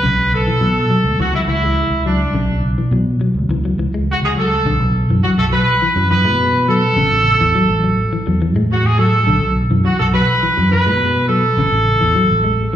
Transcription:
Already playing: B4
0.03 B1 C#3
0.34 A4
0.47 E3
0.61 B2 F#3
0.90 F#3, muted fingered electric bass stroke
1.04 D2
1.19 C#2 E3 F#4
1.34 F#3 E4
1.47 C#2 E3 E4
1.63 G#3
1.90 C#2
2.06 F#3 D4
2.33 B1 C#3
2.78 E3
2.91 B2 F#3
3.21 F#3, muted fingered electric bass stroke
3.34 D2
3.49 C#2 E3
3.65 F#3
3.78 C#2 E3
3.94 G#3
4.11 F#4
4.22 C#2 G#4
4.37 F#3 A4
4.65 B1 D3
4.80 B1
5.09 F#2 E3
5.23 F#3 F#4, muted fingered electric bass stroke
5.38 B1 A4
5.52 F#3 B4
5.82 E3
5.96 F#2 F#3
6.10 E3 B4
6.24 B2 G#3
6.68 F#3 A4
6.96 A1 C#3
7.12 A1
7.40 E2 E3
7.54 F#3, muted fingered electric bass stroke
7.69 A1
7.84 F#3
8.13 E3
8.27 E2 F#3
8.42 E3
8.56 A2 G#3
8.71 F#4
8.85 G#4
8.98 F#3 A4
9.27 B1 D3
9.42 B1
9.71 F#2 E3
9.85 F#3 F#4, muted fingered electric bass stroke
9.99 B1 A4
10.13 F#3 B4
10.43 E3
10.57 F#2 F#3
10.71 E3 B4
10.86 B2 G#3
11.28 F#3 A4
11.57 A1 C#3
11.72 A1
12.01 E2 E3
12.15 F#3, muted fingered electric bass stroke
12.30 A1
12.44 G#3

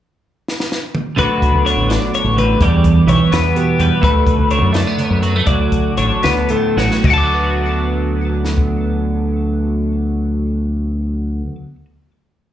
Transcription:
0.48 snare
0.60 snare
0.72 snare
0.95 mid tom
1.16 D2 D3 F#3 B3 F#4 B4, kick, closed hi-hat
1.42 kick, closed hi-hat
1.54 D2
1.65 D3 C#5, closed hi-hat
1.77 A1
1.89 D5, snare, closed hi-hat
2.14 C#5, closed hi-hat
2.24 A1
2.37 D2 B4, closed hi-hat
2.60 E2 G3 D5, kick, closed hi-hat
2.84 kick, closed hi-hat
3.07 B1 E3 C#5, closed hi-hat
3.32 E2 B3 B4, snare, closed hi-hat
3.55 B2 G4, closed hi-hat
3.79 E2 G3 B4, closed hi-hat
4.01 D2 A3 B4, kick, closed hi-hat
4.27 kick, closed hi-hat
4.39 D2
4.51 D3 C#5, closed hi-hat
4.62 F#2
4.73 A3 D5, snare, closed hi-hat
4.87 B3
4.98 D2 C#5, closed hi-hat
5.10 F#2
5.22 F#3 B4, closed hi-hat
5.36 A3
5.47 D2 F#3 D5, kick, closed hi-hat
5.72 kick, closed hi-hat
5.97 A1 D3 C#5, closed hi-hat
6.23 D2 B3 B4, snare, closed hi-hat
6.49 A2 A4, closed hi-hat
6.77 A1 F#3 C#5, snare
6.91 snare
7.04 D2 D5, kick, crash
7.10 D3 F#5 A5
7.18 D6
7.23 F#3
7.34 B3
7.44 F#4
8.45 snare
8.58 kick

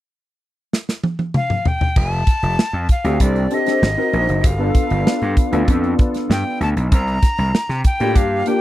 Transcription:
0.73 snare
0.89 snare
1.03 high tom
1.19 high tom
1.34 F5, mid tom
1.50 mid tom
1.65 G5, floor tom
1.81 floor tom
1.96 F1 A5, kick, crash
2.12 closed hi-hat
2.27 kick, closed hi-hat
2.43 F1, closed hi-hat
2.58 muted slap bass stroke, snare
2.73 F2
2.89 F5, kick, closed hi-hat
3.04 D2 C4 D4 G4 A4, closed hi-hat
3.20 C2 D5, kick, closed hi-hat
3.36 closed hi-hat
3.51 C4 D4 G4 A4 D#5, closed hi-hat
3.66 C4 D4 G4 A4, snare, closed hi-hat
3.82 G#1, snare
3.97 C4 D#4 F#4 A#4
4.12 A#1 C4 D#4 F#4 A#4, closed hi-hat
4.29 F#1, closed hi-hat
4.44 G1 F5, kick, closed hi-hat
4.58 B3 D4 F4 A4
4.75 kick, closed hi-hat
4.90 G1, closed hi-hat
5.05 B3 D4 F4 A4, snare
5.22 G2, closed hi-hat
5.37 kick, closed hi-hat
5.52 D2 B3 D4 F4 A4, closed hi-hat
5.68 F2 B3 D4 F4 A4, kick, closed hi-hat
5.84 closed hi-hat
5.99 kick, closed hi-hat
6.14 snare, closed hi-hat
6.30 G2 G5, snare
6.60 D2 A5, closed hi-hat
6.76 B1, closed hi-hat
6.92 C2 A#5, kick, closed hi-hat
7.08 closed hi-hat
7.22 kick, snare, closed hi-hat
7.38 C2, closed hi-hat
7.55 snare
7.69 C3, snare, closed hi-hat
7.84 G5, kick, closed hi-hat
8.00 A2 A#3 D4 F4 G4, closed hi-hat
8.15 G2 F5, kick, closed hi-hat
8.46 A#3 D4 F4 G4 G5, closed hi-hat

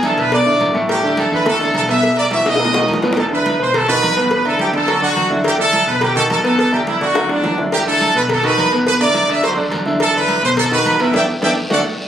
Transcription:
Already playing: E2
0.03 D3 D4 E4 A4 A5, cowbell, high conga, low agogo, short guiro
0.17 B1 B4 B5, cowbell, high conga, short guiro
0.31 B2 B3 B4 D5 D6, cowbell, high conga, low agogo, long guiro
0.45 B1 D3 D4 E4, high conga
0.60 A1, cowbell, high conga, low timbale, low agogo, short guiro
0.74 A2 A3 A4, high conga, short guiro
0.89 G4 G5, cowbell, high conga, low agogo, long guiro
1.03 D3 D4 E4 G4 G5, high conga
1.17 A4 A5, cowbell, high conga, low agogo, short guiro
1.31 E2 D3 D4 E4 B4 B5, short guiro
1.45 A2 A3 A4 A5, cowbell, high conga, low conga, low agogo, long guiro
1.60 D3 D4 E4 A4 A5, cowbell, high conga
1.74 B1 A4 A5, cowbell, high conga, low timbale, low agogo, short guiro
1.88 B2 B3 B4 E5 E6, cowbell, high conga, low agogo, short guiro
2.02 B2 B3 B4, cowbell, long guiro
2.17 D5 D6, high conga, low agogo
2.31 E3 E4 F#4 E5 E6, cowbell, high conga, high timbale, low agogo, short guiro
2.46 B1 D#5 D#6, cowbell, high bongo, high conga, short guiro
2.55 B2, high bongo, low agogo
2.60 B3 B4, cowbell, high conga, long guiro
2.65 low bongo
2.73 D#3 D#4 F#4, high bongo, high conga, low timbale
2.84 low bongo
2.88 E2, cowbell, high conga, low agogo, short guiro
2.93 low bongo
3.02 B2 B3 B4, low bongo, high conga, low timbale, short guiro
3.13 low bongo, low agogo
3.17 A4 A5, cowbell, high conga
3.31 D3 D4 E4 B4 B5, high conga
3.45 cowbell, high conga, low agogo
3.59 B1 B2 B3 B4 C5 C6
3.74 A4 A5, cowbell, high conga, low conga, low agogo
3.88 D#3 D#4 F#4 B4 B5, cowbell, high conga, low conga
4.02 E2, cowbell, high conga, low timbale, low agogo
4.16 B2 B3 B4 B5, cowbell, high conga, low agogo
4.31 B2 B3 B4 B5, cowbell, high conga
4.45 D3 D4 E4 A4 A5, high conga, low agogo
4.59 G4 G5, cowbell, high conga, low agogo
4.73 D2 D3 D4 A4 D5 A5, cowbell, high conga
4.87 F#3 F#4 A4, cowbell, high conga, low agogo
5.02 D3 D4 F#4 D5 F#5, high conga
5.16 E2, cowbell, high conga, low agogo
5.30 D3 D4 E4, high conga
5.44 G4 G5, cowbell, high conga, low agogo
5.58 D3 D4 E4 A4 A5, high conga
5.73 cowbell, high conga, low agogo
5.87 B1 B2 B3 B4 B5
6.01 G4 G5, cowbell, high conga, low conga, low agogo
6.16 D#3 D#4 F#4 A4 A5, cowbell, high conga, low conga
6.30 E2 A4 A5, cowbell, high conga, low timbale, low agogo
6.44 B2 B3 A4 B4 A5, cowbell, high conga, low agogo
6.58 B2 B3 A4 B4 A5, cowbell
6.72 D3 D4 E4 G4 G5, high conga, low agogo
6.87 E4 E5, cowbell, high conga, low agogo
7.01 D2 D3 D4 F#4 D5 F#5, cowbell, high conga
7.14 F#3 F#4 A4, cowbell, high bongo, high conga, low agogo
7.29 D3 D4 D5, low bongo, high conga
7.43 E2, cowbell, low bongo, high conga, low timbale, low agogo
7.57 D3 D4 E4, low bongo, high conga
7.72 G4 G5, cowbell, high conga, low agogo, long guiro
7.86 D3 D4 E4 A4 A5, high conga
8.01 cowbell, high conga, low agogo, short guiro
8.15 B1 B2 B3 B4 B5, short guiro
8.29 A4 A5, cowbell, high conga, low conga, low agogo, long guiro
8.43 D#3 D#4 F#4 B4 B5, cowbell, high conga, low conga
8.57 E2, cowbell, high conga, low timbale, low agogo, short guiro
8.72 B2 B3 B4, cowbell, low agogo, short guiro
8.86 B2 B3 B4 B5, cowbell, high conga, long guiro
9.00 D3 D4 E4 D5 D6, high conga, low agogo
9.15 cowbell, high conga, low agogo, short guiro
9.28 D2 D3 D4 D5 E5 E6, cowbell, high conga, short guiro
9.43 F#3 F#4 A4 C5 C6, cowbell, low agogo, long guiro
9.57 D2 D3 D4 D5, high conga
9.71 E2, cowbell, high conga, low timbale, low agogo, short guiro
9.86 D3 D4 E4, high conga, short guiro
10.00 A4 A5, cowbell, low agogo, long guiro
10.14 D3 D4 E4 B4 B5, high conga
10.28 cowbell, high conga, low agogo, short guiro
10.42 B1 B2 B3 B4 C5 C6, short guiro
10.57 A4 A5, cowbell, high conga, low conga, low agogo, long guiro
10.71 D#3 D#4 F#4 B4 B5, cowbell, high conga, low conga
10.85 E2, cowbell, high conga, low timbale, low agogo, short guiro
10.99 B2 B3 E4 B4 E5, cowbell, low agogo, short guiro
11.13 E2 B3 D4 E4 D5 E5 G5, cowbell, high conga, high timbale, long guiro
11.42 E2 B3 D4 E4 D5 E5 G5, cowbell, high conga, high timbale, long guiro
11.70 D2 A3 D4 F#4 A4 D5 F#5, cowbell, high conga, high timbale, long guiro

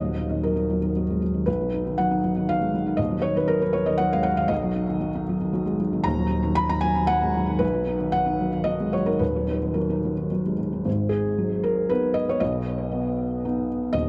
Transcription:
Already playing: D#1 D#2 D#5
0.04 F#3
0.17 D#4
0.30 D#3
0.43 F#3 A#4
0.56 D#4
0.71 F#3
0.82 D#3
0.96 F#3
1.10 G#3
1.22 F#3
1.34 D#3
1.46 B1 B4
1.61 F#3
1.74 D#4
1.87 D#3
1.98 F#3 F#5
2.11 D#4
2.24 F#3
2.37 D#3
2.49 F#3 F5
2.61 G#3
2.74 F#3
2.86 D#3
2.97 D#1 D#2 D#5
3.11 F#3
3.22 D#4 C#5
3.37 D#3 B4
3.48 F#3 A#4
3.62 D#4 B4
3.73 F#3 C#5
3.86 D#3 D#5
3.98 F#3 F#5
4.13 G#3 F5
4.23 F#3 F#5
4.37 D#3 F5
4.48 B1 D#5
4.64 F#3
4.76 D#4
4.89 D#3
5.00 F#3
5.15 D#4
5.29 F#3
5.41 D#3
5.53 F#3
5.66 G#3
5.80 F#3
5.93 D#3
6.04 D#1 D#2 A#5
6.19 F#3
6.31 D#4
6.44 D#3
6.55 F#3 B5
6.69 D#4 A#5
6.81 F#3 G#5
6.96 D#3
7.07 F#3 F#5
7.22 G#3
7.36 F#3
7.48 D#3
7.59 B1 B4
7.74 F#3
7.87 D#4
7.99 D#3
8.12 F#3 F#5
8.26 D#4
8.41 F#3
8.53 D#3
8.64 F#3 D#5
8.80 G#3
8.93 F#3 C#5
9.06 D#3 A#4
9.19 D#1 D#2 B4
9.36 F#3
9.48 D#4
9.62 D#3
9.74 F#3 A#4
9.89 D#4
10.05 F#3
10.17 D#3
10.31 F#3
10.46 G#3
10.58 F#3
10.73 D#3
10.85 G#1 G#2
11.09 G#4
11.38 F#3
11.63 A#4
11.89 B3 D#4 B4
12.14 D#5
12.29 C#5
12.40 B1 B2 D#5
12.91 B3
13.45 B3 D#4
13.93 D#1 D#2 D#5

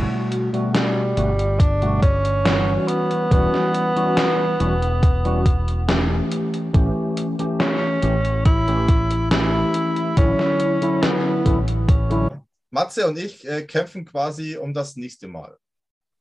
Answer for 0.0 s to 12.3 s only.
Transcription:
Already playing: B2 G3 A3 F#4
0.32 closed hi-hat
0.53 B2 G3 A3 F#4, closed hi-hat
0.74 G3, snare, closed hi-hat
1.17 G1 B2 G3 A3 F#4, closed hi-hat
1.39 closed hi-hat
1.60 D4, kick, closed hi-hat
1.81 B2 G3 A3 F#4, closed hi-hat
2.02 C#4, kick, closed hi-hat
2.25 closed hi-hat
2.45 E3 G3 C#4 F#4, snare, closed hi-hat
2.88 B3, closed hi-hat
3.11 closed hi-hat
3.31 E1 E3 G3 C#4 F#4, kick, closed hi-hat
3.54 snare
3.74 closed hi-hat
3.96 E3 G3 C#4 F#4, closed hi-hat
4.17 snare, closed hi-hat
4.59 E1 E3 G3 C#4 F#4, closed hi-hat
4.82 closed hi-hat
5.03 kick, closed hi-hat
5.25 E3 G3 C#4 F#4, closed hi-hat
5.46 kick, closed hi-hat
5.68 closed hi-hat
5.88 E3 A3 C#4 G4, snare, closed hi-hat
6.31 closed hi-hat
6.54 closed hi-hat
6.73 A1 E3 A3 C#4 G4, kick, closed hi-hat
7.17 closed hi-hat
7.39 E3 A3 C#4 G4, closed hi-hat
7.60 C#4, snare, closed hi-hat
8.02 A1 E3 A3 C#4 G4, closed hi-hat
8.25 closed hi-hat
8.45 E4, kick, closed hi-hat
8.67 E3 A3 C#4 G4, closed hi-hat
8.88 kick, closed hi-hat
9.11 closed hi-hat
9.31 E3 A3 C#4 E4 G4, snare, closed hi-hat
9.74 closed hi-hat
9.96 closed hi-hat
10.17 A1 D3 F#3 C#4 E4, kick, closed hi-hat
10.39 snare
10.60 closed hi-hat
10.81 D3 F#3 C#4 E4, closed hi-hat
11.03 B3, snare, closed hi-hat
11.45 A1 D3 F#3 C#4 E4, kick, closed hi-hat
11.68 closed hi-hat
11.88 C#4, kick, closed hi-hat
12.10 D3 F#3 C#4 E4, closed hi-hat

